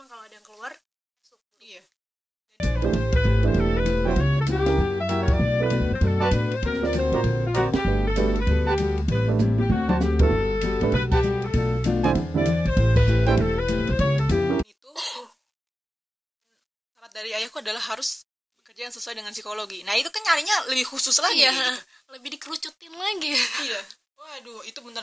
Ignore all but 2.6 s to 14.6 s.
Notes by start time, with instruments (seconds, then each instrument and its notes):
Already playing: saxophone section D5
2.62 upright bass A#1, steel-string acoustic guitar E3 D4 G#4 C5, hi-hat pedal, ride
2.75 saxophone section B4
2.82 upright piano E3 A3 D4 G4, saxophone section C5, ride
2.93 upright bass A1, steel-string acoustic guitar A3 E4 G4 C5, kick, ride
3.12 saxophone section B4, kick, ride
3.23 upright bass G#1, steel-string acoustic guitar A3 E4 G4 C5, hi-hat pedal
3.43 upright piano E3 A3 D4 G4, ride
3.47 saxophone section C5
3.54 upright bass E1, steel-string acoustic guitar A3 E4 G4 C5, kick, ride
3.59 saxophone section A4
3.77 saxophone section B4
3.85 steel-string acoustic guitar A3 E4 G4 C5, hi-hat pedal, ride
4.05 upright piano F#3 B3 E4 F#4, trumpet section E4 B4 C#5 G5, saxophone section C5
4.16 upright bass C#2, steel-string acoustic guitar C#3 B3 E4 G4, kick, ride
4.20 saxophone section C#5
4.40 saxophone section A4
4.46 steel-string acoustic guitar C#3 B3 E4 G4, hi-hat pedal, ride
4.52 saxophone section G4
4.66 upright piano C#4 E4 G4 A#4, snare, ride
4.77 upright bass F#2, steel-string acoustic guitar F#3 A#3 E4 G4, kick
5.01 saxophone section E5
5.08 steel-string acoustic guitar F#3 A#3 E4 G4, trumpet section F#4 A#4 E5 G5, hi-hat pedal, ride
5.23 saxophone section C#5
5.28 kick, ride
5.32 saxophone section D5
5.39 upright bass B1, steel-string acoustic guitar B2 A3 D4 F#4
5.60 upright piano B3 E4 A4 D5, saxophone section B4
5.70 steel-string acoustic guitar B2 A3 D4 F#4, hi-hat pedal, ride
5.80 upright bass D2
5.91 upright bass F#2, saxophone section C5
6.01 upright bass F#2, steel-string acoustic guitar B2 A3 D4 F#4, saxophone section A4, kick, ride
6.21 trumpet section F#4 B4 D5 A5, saxophone section B4
6.31 upright bass A2, steel-string acoustic guitar B2 A3 D4 F#4, hi-hat pedal, ride
6.51 saxophone section C5, ride
6.62 upright bass D2, steel-string acoustic guitar D3 A#3 C4 F#4, saxophone section A#4, kick, ride
6.73 snare
6.81 upright piano C4 F4 A#4 D5, snare
6.86 saxophone section D5
6.93 steel-string acoustic guitar D3 A#3 C4 F#4, hi-hat pedal, ride
6.98 saxophone section C5
7.12 upright bass A2, upright piano C4 F4 A#4 C5, trumpet section F#4 C5 D5 A#5, ride
7.24 upright bass A#1, steel-string acoustic guitar D3 A#3 C4, kick, ride
7.28 steel-string acoustic guitar F#4
7.46 saxophone section F4
7.54 steel-string acoustic guitar D3 A#3 C4 F#4, trumpet section F#4 C5 D5 A#5, saxophone section F#4, hi-hat pedal, ride
7.73 saxophone section G4, muted upright bass stroke, snare, ride
7.85 upright bass G1, steel-string acoustic guitar G3 B3, upright piano A3 D4 G4 B4
7.89 steel-string acoustic guitar F#4 A4
8.07 saxophone section A4
8.16 steel-string acoustic guitar G3 B3 F#4 A4, upright piano A3 D4 G4 B4, hi-hat pedal, ride
8.35 ride
8.40 saxophone section B4
8.47 upright bass D2, steel-string acoustic guitar G3 B3 F#4 A4, kick, ride
8.66 trumpet section G4 B4 F#5 A5, saxophone section G4
8.78 steel-string acoustic guitar G3 B3 F#4 A4, hi-hat pedal, ride
8.98 ride
9.08 upright bass A1, steel-string acoustic guitar A2 G3 C4 E4, saxophone section B4, kick, ride
9.28 upright piano A3 D4 G4 B4
9.39 steel-string acoustic guitar A2 G3 C4 E4, hi-hat pedal, high tom
9.58 saxophone section G4, high tom
9.70 upright bass D2, steel-string acoustic guitar D3 A3 C4 F#4, saxophone section F#4, high tom
9.89 trumpet section F#4 C5 D5 A5, saxophone section F#4, mid tom
10.00 steel-string acoustic guitar D3 A3 C4 F#4, saxophone section G4, snare, hi-hat pedal
10.19 upright piano G2 F#3 B3 E4 A4, saxophone section A4, kick, ride
10.31 upright bass G1, steel-string acoustic guitar G3 B3 F#4 A4
10.61 steel-string acoustic guitar G3 B3 F#4 A4, hi-hat pedal, ride
10.81 upright bass G#1, upright piano A3 D4 G4 B4, ride
10.92 upright bass B1, steel-string acoustic guitar G3 B3 F#4, saxophone section B4, kick, ride
10.96 steel-string acoustic guitar A4
11.11 trumpet section G4 B4 F#5 A5, saxophone section G4, kick, crash
11.23 steel-string acoustic guitar G3 B3 F#4 A4, hi-hat pedal
11.42 saxophone section A4, ride
11.53 upright bass B1, steel-string acoustic guitar B2 A3 D4 F4, kick, ride
11.84 steel-string acoustic guitar B2 A3 D4 F4, hi-hat pedal, ride
12.04 upright piano D3 G3 C4 E4, trumpet section E4 C5 D5 G#5, ride
12.15 upright bass E2, steel-string acoustic guitar E3 D4 G#4 C5, kick, ride
12.34 upright piano D3 G3 C4 E4, saxophone section D5
12.45 steel-string acoustic guitar E3 D4 G#4 C5, hi-hat pedal, ride
12.65 upright bass A#1, saxophone section C5, ride
12.76 upright bass A1, steel-string acoustic guitar A3 E4 G4 C5, kick, ride
12.96 saxophone section B4, kick, crash
13.07 steel-string acoustic guitar A3 E4 G4 C5, hi-hat pedal
13.26 upright piano E3 A3 D4 G4, trumpet section E4 A4 C5 G5, saxophone section C5, ride
13.37 upright bass E1, steel-string acoustic guitar A3 E4 G4 C5, saxophone section A4, kick, ride
13.58 saxophone section B4
13.68 steel-string acoustic guitar A3 E4 G4 C5, hi-hat pedal, ride
13.79 upright bass A1
13.87 upright bass B1, saxophone section C5, ride
13.99 upright bass C#2, steel-string acoustic guitar C#3 B3 E4 G4, saxophone section C#5, kick, ride
14.18 saxophone section A4, ride
14.29 upright bass F2, steel-string acoustic guitar C#3 B3 E4 G4, saxophone section G4, hi-hat pedal, ride
14.49 upright piano C#4 E4 G4 A#4
14.59 upright bass F#2, kick, ride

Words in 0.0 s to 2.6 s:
kalau ada yang keluar masuk iya. Dan